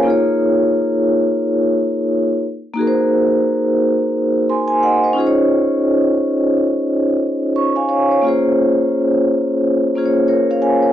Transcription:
vibraphone
Already playing: A#4
0.03 A#3 D#4 F4
0.08 G#4 C#5
2.74 A#3 D#4 F#4
2.79 G#4 A#4
2.87 C5
4.50 G#5 C6
4.68 G#5
4.83 D#5 F#5
5.04 C5 D#5
5.13 C#4 D#4 F4
5.18 G#4 C5
5.27 C#5
7.56 C#6
7.76 F5 G#5
7.89 C#5 F5
8.11 C#5
8.21 A#3 C#4 F4
8.27 G#4 C5
9.96 A#3 C#4 F4 G#4 C5
10.06 C#5
10.28 A#4 C#5
10.51 C#5 F5
10.62 F5 G#5
10.82 A#4 C#5

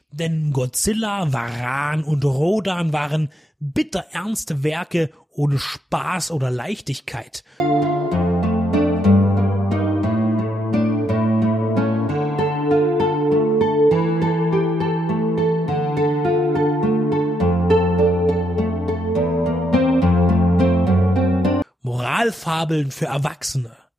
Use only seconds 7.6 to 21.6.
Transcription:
nylon-string guitar
Already playing: D3 F4 A4 F5
7.82 F4
8.11 F2
8.43 A3
8.73 A3 D4
9.04 G2
9.37 A#3
9.71 A#3 D#4
10.03 A2
10.39 A3
10.73 A3 D4
11.09 A2
11.42 A3
11.76 A3 C#4
12.09 D3
12.38 A4
12.71 F4
13.00 A4
13.32 A3
13.61 A4
13.91 E3
14.22 A4
14.52 G4
14.80 A4
15.09 A3
15.37 A4
15.68 D3
15.97 A4
16.25 F4
16.55 A4
16.83 A3
17.12 A4
17.40 F2
17.70 A4
17.98 D4
18.29 A4
18.58 A3
18.88 A4
19.15 E2
19.46 A#3
19.73 A#3 C4
20.02 F2
20.29 A3
20.59 A3 C4
20.87 F#2
21.16 C4
21.45 C4 D4

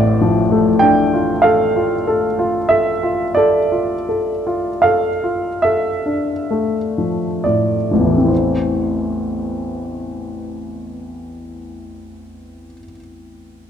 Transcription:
grand piano
Already playing: A1 A2 D5
0.21 F3
0.52 A3
0.79 D4 G5
1.14 F4
1.42 A4 F5
1.76 F4
2.07 A4
2.39 F4
2.69 A4 E5
3.03 F4
3.35 A4 D5
3.72 F4
4.09 A4
4.47 F4
4.82 A4 F5
5.24 F4
5.62 A4 E5
6.06 D4
6.51 A3
6.98 F3
7.44 A2 D5
7.91 A1 F3
7.99 E2
8.05 E3
8.11 A3
8.18 C4
8.24 E4 C5

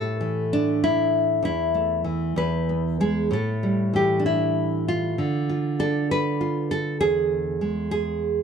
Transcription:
nylon-string guitar
Already playing: A2 A4
0.21 E3
0.53 D4
0.84 E4
1.43 E2 E4
1.74 A3
2.04 E3
2.36 E2 B4
2.69 B3
3.00 G#3 G#4
3.31 A2 A4
3.63 G3
3.93 E3 G4
4.20 D4
4.26 E4
4.88 F4
5.18 D3
5.49 F4
5.79 D4 A4
6.11 B4
6.41 F4
6.71 A4
7.00 E2 G#4
7.61 G#3
7.91 G#4

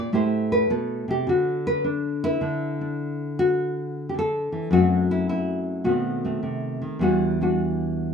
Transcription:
nylon-string guitar
Already playing: A#2 D5
0.13 A2 A3 E4 G4 C5
0.52 B4
0.70 B2 A4
1.08 C3 G4
1.27 D3 F#4
1.67 B4
1.84 D4
2.24 E4 B4
2.41 D3 D4
2.81 D4
3.39 F#4
4.09 G4
4.14 D3
4.19 A4
4.52 E3
4.71 F#2 F#3 A3 C4 F#4
5.11 E4
5.29 E4
5.84 B2 D#3 A3 C4 F#4
6.25 A3 C4
6.43 C3
6.82 D#3
6.99 E2 E3 G3 D4 F#4
7.41 G3 D4 F#4

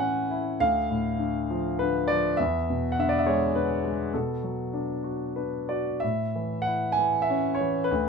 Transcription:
grand piano
Already playing: A2 E3 E4 E5 G#5
0.00 C#4 F#5
0.31 E4
0.60 D2 F5
0.90 A2
1.19 D3
1.50 F3
1.79 D3 B4
2.08 F3 D5
2.37 E2 E5
2.70 B2
2.92 F#5
2.99 D3 E5
3.09 D5
3.19 E5
3.26 G#3 C#5
3.55 D3 B4
3.84 G#3
4.14 B2 A4
4.43 F#3
4.73 D4
5.04 F#4
5.36 D4 B4
5.69 F#4 D5
6.00 A2 E5
6.36 E3
6.62 F#5
6.67 E4
6.92 G#5
6.98 E3
7.22 E5
7.30 C#4
7.55 C#5
7.60 E3
7.84 B4
7.91 D2

